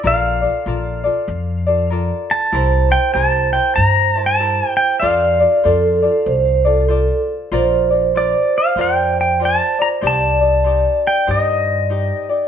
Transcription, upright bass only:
X:1
M:4/4
L:1/8
Q:"Swing" 1/4=96
K:F
V:1 name="Upright bass" clef=bass
B,,,2 B,,,2 F,,4 | C,,2 C,,2 G,,4 | F,,2 F,,2 C,,4 | [K:Bb] B,,,4 F,,4 |
C,,4 G,,4 |]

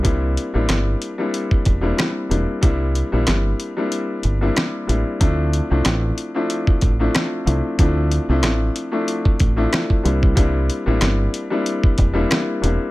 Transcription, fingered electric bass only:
X:1
M:4/4
L:1/16
Q:"Swing 16ths" 1/4=93
K:Dm
V:1 name="Fingered electric bass" clef=bass
C,,3 A,,, G,,,2 z4 E,,,2 z2 E,,, z | C,,3 B,,, G,,,2 z4 G,,,2 z2 A,,, z | D,,3 C,, A,,,2 z4 A,,,2 z2 C,, z | D,,3 C,, A,,,2 z4 A,,,2 z2 C,,2- |
C,,3 A,,, G,,,2 z4 E,,,2 z2 E,,, z |]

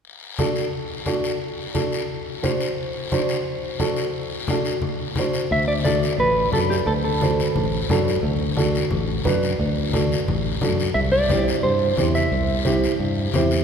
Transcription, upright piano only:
X:1
M:4/4
L:1/8
Q:1/4=176
K:Dmix
V:1 name="Upright piano"
z2 [DFA] z3 [DFA] z | z2 [DFA] z3 [DFc] z | z2 [DFc] z3 [DFA] z | z2 [DFA] z3 [DFc] z |
z2 [DFA] z3 [DFA] z | z2 [DFc] z3 [DFA] z | z2 [DFA] z3 [DFB] z | z2 [DFA] z3 [DFA] z |
z2 [CEG] z3 [CEG] z | z2 [CEG] z3 [CEG] z |]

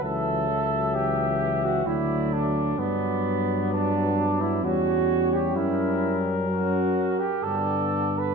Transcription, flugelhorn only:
X:1
M:3/4
L:1/16
Q:1/4=64
K:Glyd
V:1 name="Flugelhorn"
A4 G3 F E2 D2 | B,4 D3 E F3 G | E3 z F3 G A3 B |]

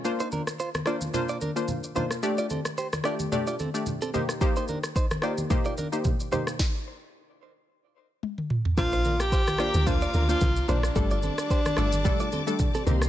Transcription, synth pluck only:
X:1
M:4/4
L:1/16
Q:"Swing 16ths" 1/4=110
K:Bb
V:1 name="Synth pluck"
[B,DFc]6 [B,DFc]2 [B,DFc] z2 [B,DFc] z2 [B,DFc] z | [A,DGd]6 [A,DGd]2 [A,DGd] z2 [A,DGd] z2 [B,EGc] z | [B,EGc]6 [B,EGc]2 [B,EGc] z2 [B,EGc] z2 [B,EGc] z | z16 |
[B,DFc]6 [B,DFc]2 [B,DFc] z2 [B,DFc] z2 [B,DFc] z | [G,A,DA]6 [G,A,DA]2 [G,A,DA] z2 [G,A,DA] z2 [E,B,CG] z |]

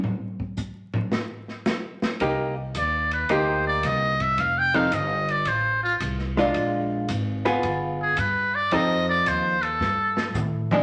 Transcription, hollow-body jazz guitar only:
X:1
M:4/4
L:1/8
Q:"Swing" 1/4=110
K:Fdor
V:1 name="Hollow-body jazz guitar"
z8 | [B,EG] z3 [B,EG]3 z | z [F,CE=A] z4 z [_A,DF]- | [A,DF]2 z [_CFA]3 z2 |
[F,CE=A]3 z4 [F,_A,D] |]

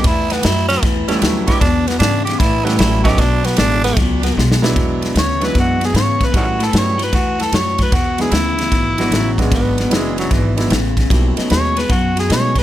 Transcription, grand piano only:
X:1
M:4/4
L:1/8
Q:"Swing" 1/4=151
K:Emix
V:1 name="Grand piano"
z4 z [=G,A,B,CE]2 [F,^G,B,DE] | z4 z [=G,A,B,CE]2 [F,A,B,C^D] | z6 z [F,G,B,DE]- | [F,G,B,DE]2 z [F,G,B,DE]3 z2 |
[=G,A,B,CE] z [G,A,B,CE] z4 z | z [F,G,B,DE] z3 [F,G,B,DF] z [F,G,B,DF]- | [F,G,B,DF]2 [F,G,B,DE]3 [F,G,B,DE] z2 | [=G,^A,=CDE] [F,=A,B,^C^D]2 z3 [F,A,B,CD] z |]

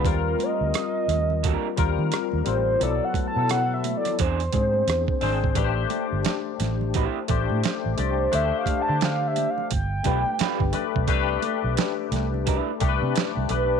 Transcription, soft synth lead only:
X:1
M:4/4
L:1/8
Q:"Swing 16ths" 1/4=87
K:C
V:1 name="Soft synth lead"
_B _e4- e z c | (3d ^f a (3f e d c4- | c z6 c | (3e f a (3f e f g4- |
g z6 B |]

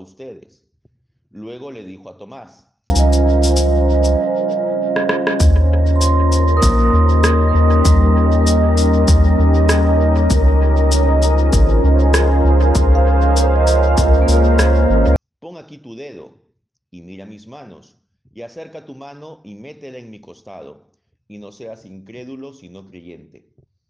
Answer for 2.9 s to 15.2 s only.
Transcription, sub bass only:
X:1
M:4/4
L:1/16
Q:"Swing 16ths" 1/4=98
K:Ebmix
V:1 name="Sub bass" clef=bass
D,,8 z8 | E,,8 B,,,2 E,,4 E,,2 | E,,8 E,,2 E,,6 | D,,8 A,,,2 D,,4 D,,2 |
D,,8 D,,2 D,,2 D,,2 A,,, D,, |]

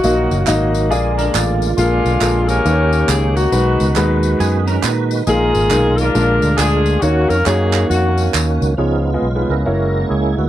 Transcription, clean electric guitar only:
X:1
M:4/4
L:1/8
Q:"Swing" 1/4=137
K:Ebm
V:1 name="Clean electric guitar"
z4 A [=DB] [F=d]2- | [F=d] z6 z | z4 [CA] [DB] [Ec]2 | z8 |
z8 | z8 |]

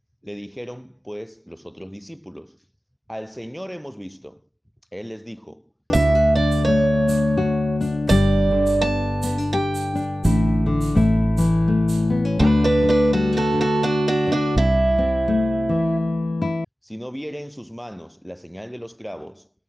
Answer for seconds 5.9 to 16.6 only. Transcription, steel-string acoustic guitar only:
X:1
M:3/4
L:1/8
Q:"Swing" 1/4=84
K:D
V:1 name="Steel-string acoustic guitar"
e d c3 z | d2 a2 g2- | g4- g z | (3[DB] [DB] [DB] (3[FA] [FA] [FA] (3[DF] [DF] [DF] |
E4 z2 |]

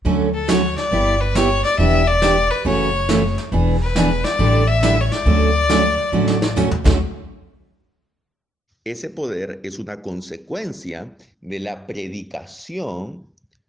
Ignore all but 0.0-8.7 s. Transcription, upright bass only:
X:1
M:4/4
L:1/8
Q:"Swing" 1/4=138
K:D
V:1 name="Upright bass" clef=bass
D,,4 G,,,4 | E,,,4 F,,,4 | E,,,4 A,,,4 | D,,4 A,,,3 D,, |
z8 |]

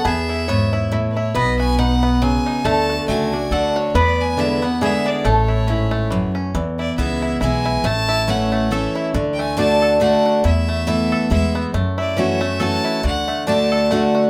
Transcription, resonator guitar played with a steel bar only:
X:1
M:3/4
L:1/8
Q:"Swing" 1/4=138
K:Emix
V:1 name="Resonator guitar played with a steel bar"
G2 c3 z | B6 | A6 | B4 G2 |
A2 E3 z | z6 | z6 | z6 |
z6 | z6 | z6 |]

